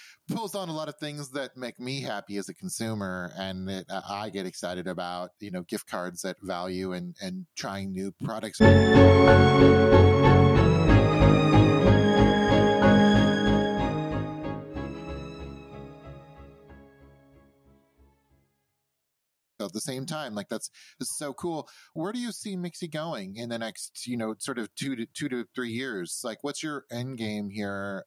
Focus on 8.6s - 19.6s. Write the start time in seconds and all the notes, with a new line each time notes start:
Already playing: C#3 F#3 A3 C#4 F#4 A4 C#5 B5 A6
8.63 F#1 C#4 F#4 A4 C#5
8.95 F#1 C#3 C#4 F#4 A4 C#5 C#6
9.27 F#1 C#4 F#4 A4 C#5 F#5 F#6
9.59 F#1 C#4 F#4 A4 C#5
9.92 F#1 C#3 C#4 F#4 A4 C#5 C#6
10.24 F#1 C#4 F#4 A4 C#5
10.56 F#1 E3 C#4 F#4 A4 C#5 E6
10.88 G#1 D#3 G#3 C#4 D#4 G#4 C#5 D#6
11.21 G#1 C#4 D#4 G#4 C#5
11.52 G#1 C#4 D#4 G#4 C#5
11.85 G#1 G#3 C#4 D#4 G#4 C#5 G#6
12.17 G#1 C#4 D#4 G#4 C#5
12.50 G#1 C#4 D#4 G#4 C#5
12.82 G#1 G#3 C#4 D#4 G#4 C#5 F#6 G#6
13.14 G#1 C#4 D#4 G#4 C#5
13.46 G#1 C#4 D#4 G#4 C#5
13.78 G#1 D#3 C#4 D#4 G#4 C#5 D#6
14.11 G#1 C#4 D#4 G#4 C#5
14.43 G#1 C#4 D#4 G#4 C#5
14.75 C#2 C#3 E3 G#3 C#4 E4 G#4 C#5 E5 E6
15.08 C#2 C#4 E4 G#4 C#5
15.39 C#2 C#4 E4 G#4 C#5
15.72 C#2 D#3 C#4 G#4 C#5 E5 D#6
16.04 C#2 C#4 G#4 C#5 E5
16.36 C#2 C#4 G#4 C#5 E5
16.68 C#2 C#3 C#4 E4 G#4 C#5 C#6 G#6
17.00 C#2 C#4 E4 G#4 C#5
17.33 C#2 C#4 E4 G#4 C#5
17.65 C#2 C#4 E4
17.97 C#2 C#4 E4 A4
18.29 C#2 C#4 E4 G#4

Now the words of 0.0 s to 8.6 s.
pulls on a lot of things that make me happy as a consumer, and it, I get excited about you know gift cards at value and and trying new products